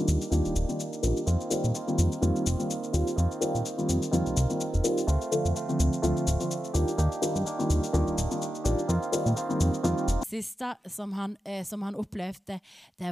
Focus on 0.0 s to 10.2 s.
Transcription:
Already playing: grand piano D#3 G3 A#3 D4 F4, clean electric guitar D#3 A#3 D4 G4
0.08 analog synth bass D#2, shaker
0.22 shaker
0.30 analog synth bass D#2, clean electric guitar D#3 A#3 D4 G4, grand piano D#3 G3 A#3 D4 F4, shaker
0.45 analog synth bass D#1, shaker
0.55 analog synth bass D#1, shaker
0.68 grand piano D#3 G3 A#3 D4 F4, shaker
0.80 shaker
0.93 shaker
1.02 analog synth bass A#1, grand piano D#3 G3 A#3 D4 F4, shaker
1.17 shaker
1.26 analog synth bass F2, clean electric guitar D#3 A#3 C4 F4, shaker
1.41 shaker
1.50 grand piano D#3 G3 A#3 C4 F4, shaker
1.64 analog synth bass A#2, shaker
1.74 clean electric guitar D#3 A#3 C4 F4, shaker
1.87 grand piano D#3 G3 A#3 C4 F4, shaker
1.98 analog synth bass F2, shaker
2.12 shaker
2.21 analog synth bass F2, grand piano D#3 G3 A#3 C4 F4, clean electric guitar D#3 A#3 C4 F4, shaker
2.36 shaker
2.46 analog synth bass F1, shaker
2.58 grand piano D#3 G3 A#3 C4 F4, shaker
2.70 shaker
2.84 shaker
2.93 analog synth bass D#2, grand piano D#3 G3 A#3 C4 F4, clean electric guitar A#3 C4 F4, shaker
3.07 shaker
3.16 analog synth bass F2, clean electric guitar D#3 A#3 C4 F4, shaker
3.31 shaker
3.40 grand piano D#3 G3 A#3 C4 F4, shaker
3.54 analog synth bass A#2, shaker
3.66 shaker
3.78 grand piano D#3 G3 A#3 C4 F4, shaker
3.89 analog synth bass F2, shaker
4.02 shaker
4.11 analog synth bass F2, clean electric guitar D#3 A#3 C4 F4, grand piano D#3 G3 A#3 C4 F4, shaker
4.26 analog synth bass C2, shaker
4.36 analog synth bass C2, shaker
4.49 grand piano D#3 G3 A#3 C4 F4, shaker
4.61 shaker
4.73 analog synth bass F1, shaker
4.84 grand piano D#3 G3 A#3 C4 F4, shaker
4.98 shaker
5.07 analog synth bass D2, clean electric guitar A3 C4 F4, shaker
5.22 shaker
5.31 grand piano D3 F3 A3 C4 F4, shaker
5.45 analog synth bass F2, shaker
5.55 clean electric guitar A3 C4 F4, shaker
5.68 grand piano D3 F3 A3 C4 F4, shaker
5.79 analog synth bass D2, shaker
5.93 shaker
6.02 analog synth bass D2, grand piano D3 F3 A3 C4 F4, clean electric guitar A3 C4 F4, shaker
6.17 shaker
6.27 analog synth bass D1, shaker
6.40 grand piano D3 F3 A3 C4 F4, shaker
6.51 shaker
6.64 shaker
6.74 analog synth bass D#2, grand piano D#3 G3 A#3 D4 F4, clean electric guitar A#3 D4 G4, shaker
6.88 shaker
6.98 analog synth bass D#2, clean electric guitar D#3 A#3 D4 G4, shaker
7.12 shaker
7.21 grand piano D#3 G3 A#3 D4 F4, shaker
7.35 analog synth bass G2, shaker
7.45 clean electric guitar D#3 A#3 D4 G4, shaker
7.58 grand piano D#3 G3 A#3 D4 F4, shaker
7.69 analog synth bass D#2, tambourine, shaker
7.84 shaker
7.93 analog synth bass D#2, clean electric guitar D#3 A#3 D4 G4, grand piano D#3 G3 A#3 D4 F4, shaker
8.07 analog synth bass D#1, shaker
8.17 analog synth bass D#1, shaker
8.30 grand piano D#3 G3 A#3 D4 F4, shaker
8.42 tambourine, shaker
8.54 tambourine, shaker
8.64 analog synth bass A#1, grand piano D#3 G3 A#3 D4 F4, clean electric guitar A#3 D4 G4, shaker
8.79 shaker
8.88 analog synth bass F2, clean electric guitar D#3 A#3 C4 F4, shaker
9.03 shaker
9.12 grand piano D#3 G3 A#3 C4 F4, tambourine, shaker
9.26 analog synth bass A#2, tambourine, shaker
9.36 clean electric guitar D#3 A#3 C4 F4, shaker
9.49 grand piano D#3 G3 A#3 C4 F4, shaker
9.60 analog synth bass F2, tambourine, shaker
9.74 shaker
9.83 analog synth bass F2, grand piano D#3 G3 A#3 C4 F4, clean electric guitar D#3 A#3 C4 F4, shaker
9.98 shaker
10.07 analog synth bass F1, shaker
10.20 grand piano D#3 G3

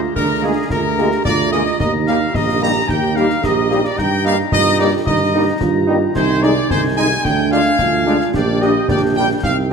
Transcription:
Already playing: euphonium F4, woodwind section G#4 A#5
0.16 tuba D2, euphonium D4, woodwind section G#4 A#5, trumpet section A#4, concert bass drum, snare
0.42 trombone section G#3 A#3, french horn section A#3 F4 G#4, trumpet section G#4
0.70 tuba D2, euphonium F4, woodwind section G#4 A#5, trumpet section A#4, concert bass drum, snare
0.98 trombone section G#3 A#3, french horn section A#3 F4 G#4, euphonium G4, snare
1.11 snare
1.25 tuba D2, euphonium F4, woodwind section G#4 A#5, trumpet section D5, concert bass drum, snare
1.52 trombone section G#3 A#3, french horn section A#3 F4 G#4, trumpet section D#5, snare
1.66 snare
1.80 tuba D#2, euphonium D#4, woodwind section G4 A#5, trumpet section D#5, concert bass drum, snare, crash
2.07 trombone section G3 A#3, french horn section A#3 D#4 G4, trumpet section F5, snare
2.34 tuba A#1, euphonium G4, woodwind section G4 A#5, trumpet section D#5, concert bass drum, snare
2.62 trombone section G3 A#3, french horn section A#3 D#4 G4, trumpet section A#5
2.88 tuba D#2, euphonium D#4, woodwind section G4 A#5, trumpet section G5, concert bass drum, snare
3.16 trombone section G3 A#3, french horn section A#3 D#4 G4, trumpet section F5, snare
3.30 snare
3.42 tuba A#1, euphonium G4, woodwind section G4 A#5, trumpet section D#5, concert bass drum, snare
3.71 trombone section G3 A#3, french horn section A#3 D#4 G4, snare
3.85 trumpet section D5, snare
3.97 tuba G2, woodwind section D#4 A#5, trumpet section G5, concert bass drum, snare
4.25 trombone section G3 D#4, french horn section A#3 D#4 G4, trumpet section F5, snare
4.52 tuba G2, woodwind section D#4 A#5, euphonium F4, trumpet section D#5, concert bass drum, snare
4.78 trombone section G3 D#4, french horn section A#3 D#4 G4, trumpet section D5
5.06 tuba G2, euphonium D#4, woodwind section D#4 A#5, trumpet section D#5, concert bass drum, snare
5.34 trombone section G3 D#4, french horn section A#3 D#4 G4, euphonium G4
5.61 tuba G2, euphonium F4, concert bass drum, snare
5.87 trombone section G3 D#4, french horn section A#3 D#4 G4
6.15 tuba C2, euphonium D#4, woodwind section D#4 G#5, trumpet section C5, concert bass drum, snare, crash
6.42 trombone section G#3 D#4, french horn section G#3 D#4 G#4, trumpet section D5, snare
6.69 tuba C2, woodwind section D#4 G#5, trumpet section C5, concert bass drum, snare
6.97 trombone section G#3 D#4, french horn section G#3 D#4 G#4, trumpet section G#5
7.24 tuba D2, woodwind section D4 G#5, euphonium D4, trumpet section G5, concert bass drum, snare
7.52 trombone section G#3 D4, french horn section G#3 D4 F4, trumpet section F5, snare
7.66 snare
7.79 tuba D2, euphonium F4, concert bass drum, snare
8.06 trombone section G#3 D4, french horn section G#3 D4 F4, snare
8.21 snare
8.33 tuba A#1, woodwind section D4 G5, euphonium G4, trumpet section D5, concert bass drum, snare
8.61 trombone section G3 D4, french horn section G3 D4 G4, trumpet section D#5, snare
8.88 tuba A#1, woodwind section D4 G5, trumpet section D5, concert bass drum, snare
9.16 french horn section G3 D4 G4, trombone section G3 D4, trumpet section G5
9.43 tuba C2, woodwind section C4 G5, euphonium D#4, trumpet section F5, concert bass drum, snare

